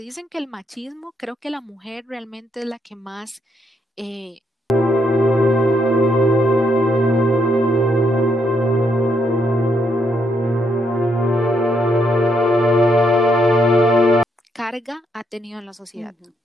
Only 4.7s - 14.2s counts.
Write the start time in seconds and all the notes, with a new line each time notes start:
Already playing: A#2 A#3 E4 G4 C5
10.17 A#2
10.69 F4
11.08 A4 D5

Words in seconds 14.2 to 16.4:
carga ha tenido en la sociedad,